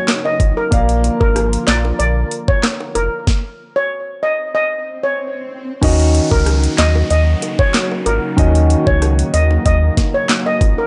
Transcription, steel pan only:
0.25 D#5
0.57 A#4
1.21 A#4
1.67 D5
1.99 D5
2.48 C#5
2.95 A#4
3.76 C#5
4.23 D#5
4.55 D#5
5.03 C#5
6.31 A#4
6.79 D#5
7.11 D#5
7.59 C#5
8.06 A#4
8.87 C#5
9.34 D#5
9.66 D#5
10.14 C#5
10.46 D#5
10.78 A#4

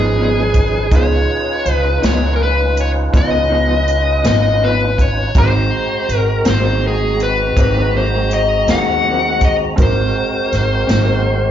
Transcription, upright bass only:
Already playing: G#1
0.92 C#2
1.66 C#2
2.04 C#2
3.14 C#2
4.24 G#1
5.35 G#1
6.09 G#1
6.46 G#1
7.56 G#1
8.67 D#2
9.78 G#1
10.53 G#1
10.89 G#1

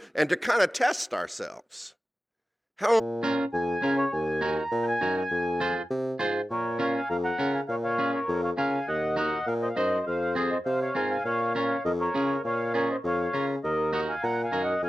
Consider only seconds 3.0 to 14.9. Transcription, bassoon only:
Already playing: A#2
3.53 F2
3.83 C#3
4.13 D#2
4.72 A#2
5.01 F#2
5.31 F2
5.91 C3
6.21 G#2
6.50 A#2
7.10 F2
7.39 C#3
7.69 A#2
8.28 F2
8.58 C#3
8.88 D#2
9.47 A#2
9.77 F#2
10.06 F2
10.66 C3
10.96 G#2
11.25 A#2
11.85 F2
12.15 C#3
12.45 A#2
13.04 F2
13.34 C#3
13.64 D#2
14.23 A#2
14.53 F#2
14.82 F2

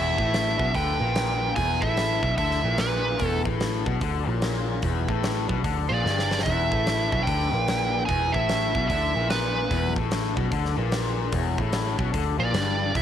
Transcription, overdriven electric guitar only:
Already playing: E2
0.17 A2
0.59 B2
0.74 D3
1.01 A#2
1.56 E2
1.81 A2
2.23 B2
2.38 D3
2.64 A#2
3.19 E2
3.44 A2
3.86 B2
4.02 D3
4.28 A#2
4.83 E2
5.08 A2
5.49 B2
5.64 D3
5.90 A#2
6.04 G2
6.46 E2
6.71 A2
7.12 B2
7.27 D3
7.53 A#2
8.09 E2
8.34 A2
8.75 B2
8.90 D3
9.16 A#2
9.71 E2
9.96 A2
10.37 B2
10.52 D3
10.77 A#2
11.33 E2
11.58 A2
11.98 B2
12.13 D3
12.38 A#2
12.54 G2
12.94 E2

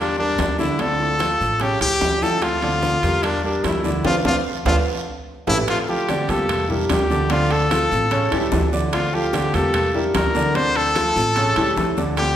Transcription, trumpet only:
0.00 D4
0.19 D4
0.59 E4
0.80 A4
1.61 G4
1.82 G4
2.22 A4
2.43 F4
3.23 D4
3.44 D4
3.64 E4
4.06 F4
4.26 F4
4.67 F4
5.48 E4
5.69 F4
5.89 G4
6.30 A4
6.91 G4
7.31 F4
7.51 A4
8.93 F4
9.14 G4
9.54 A4
10.16 A#4
10.55 C5
10.76 A4
12.17 G4

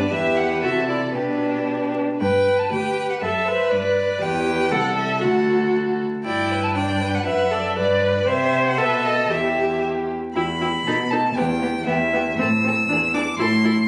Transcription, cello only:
Already playing: G2
0.12 E2
0.62 C3
1.14 B2
2.21 G2
2.71 D2
3.22 F#2
3.72 G2
4.22 E2
4.72 C2
5.23 D2
6.26 G2
7.28 F#2
7.77 G2
8.27 C3
8.78 B2
9.30 E2
10.36 E2
10.85 B2
11.36 E2
11.87 E2
12.39 A2
12.89 E2
13.40 A2

